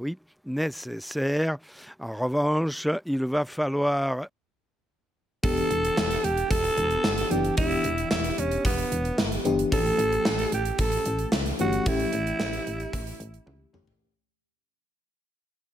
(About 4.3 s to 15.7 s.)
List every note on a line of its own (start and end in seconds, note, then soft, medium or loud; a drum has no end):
5.43 5.63 E1 loud
5.43 6.35 E3 medium
5.43 6.35 B3 medium
5.43 6.35 D4 medium
5.43 6.36 G4 medium
5.43 6.26 A4 loud
5.43 kick loud
5.43 closed hi-hat medium
5.57 closed hi-hat soft
5.71 5.90 E1 medium
5.71 closed hi-hat medium
5.85 closed hi-hat soft
5.97 6.16 E1 medium
5.97 snare loud
6.11 closed hi-hat soft
6.24 6.43 E1 medium
6.24 6.50 G4 medium
6.24 closed hi-hat medium
6.37 closed hi-hat soft
6.50 6.70 E1 loud
6.50 7.33 A4 loud
6.50 kick medium
6.50 closed hi-hat medium
6.64 closed hi-hat soft
6.77 6.97 E1 loud
6.77 closed hi-hat medium
6.90 closed hi-hat soft
7.04 7.24 G1 medium
7.04 snare loud
7.18 closed hi-hat soft
7.30 7.50 F#1 medium
7.30 7.53 E3 medium
7.30 7.54 B3 medium
7.30 7.54 D4 medium
7.30 7.57 G4 medium
7.30 7.54 G4 medium
7.30 closed hi-hat medium
7.44 closed hi-hat soft
7.57 7.77 E1 loud
7.57 8.49 E3 medium
7.57 8.50 B3 medium
7.57 8.50 D4 medium
7.57 8.07 E4 loud
7.57 8.50 G4 medium
7.57 kick loud
7.57 closed hi-hat medium
7.71 closed hi-hat soft
7.84 8.04 E1 loud
7.84 closed hi-hat medium
7.98 closed hi-hat medium
8.11 8.31 E1 loud
8.11 8.41 E4 medium
8.11 snare loud
8.24 closed hi-hat soft
8.38 8.57 E1 medium
8.38 8.65 C#4 medium
8.38 closed hi-hat medium
8.51 closed hi-hat soft
8.65 8.84 E1 loud
8.65 9.42 B3 medium
8.65 kick medium
8.65 closed hi-hat medium
8.78 closed hi-hat soft
8.92 9.11 E1 medium
8.92 closed hi-hat medium
9.05 closed hi-hat soft
9.18 9.38 G1 medium
9.18 snare loud
9.32 closed hi-hat soft
9.44 9.65 G1 medium
9.44 9.68 E3 medium
9.44 9.68 B3 medium
9.44 9.68 D4 medium
9.44 9.68 G4 medium
9.44 closed hi-hat medium
9.59 closed hi-hat soft
9.71 9.91 A1 loud
9.71 10.63 E3 medium
9.71 10.64 A3 medium
9.71 10.64 C#4 medium
9.71 10.64 G4 medium
9.71 10.49 A4 loud
9.71 kick loud
9.71 closed hi-hat medium
9.86 closed hi-hat soft
9.98 10.18 A1 loud
9.98 closed hi-hat medium
10.12 closed hi-hat soft
10.25 10.45 A1 medium
10.25 snare loud
10.39 closed hi-hat medium
10.52 10.72 A1 medium
10.52 10.78 G4 medium
10.52 closed hi-hat medium
10.65 closed hi-hat soft
10.79 10.98 A1 medium
10.79 11.30 A4 medium
10.79 kick medium
10.79 closed hi-hat medium
10.92 closed hi-hat soft
11.05 11.25 A1 loud
11.05 closed hi-hat medium
11.19 closed hi-hat soft
11.32 11.52 C#2 medium
11.32 snare loud
11.46 closed hi-hat soft
11.59 11.79 G1 medium
11.59 11.82 E3 medium
11.59 11.82 A3 medium
11.59 11.83 C#4 medium
11.59 11.89 F#4 medium
11.59 11.83 G4 medium
11.59 closed hi-hat medium
11.73 closed hi-hat soft
11.86 12.05 A1 loud
11.86 12.78 E3 medium
11.86 12.79 A3 medium
11.86 12.79 C#4 medium
11.86 13.74 E4 loud
11.86 12.79 G4 medium
11.86 kick loud
11.86 closed hi-hat medium
12.00 closed hi-hat soft
12.13 12.32 A1 loud
12.13 closed hi-hat medium
12.27 closed hi-hat soft
12.40 12.59 A1 medium
12.40 snare loud
12.53 closed hi-hat soft
12.67 12.86 A1 medium
12.67 closed hi-hat medium
12.80 closed hi-hat soft
12.93 13.13 A1 loud
12.93 kick medium
12.93 closed hi-hat medium
13.07 closed hi-hat soft
13.20 13.39 A1 loud
13.20 closed hi-hat medium
13.34 closed hi-hat soft
13.47 13.66 C#2 medium
13.47 high tom medium
13.73 13.93 G1 medium
13.73 13.96 E3 medium
13.73 13.97 A3 medium
13.73 13.97 C#4 medium
13.73 13.97 G4 medium
13.73 mid tom medium
13.87 floor tom medium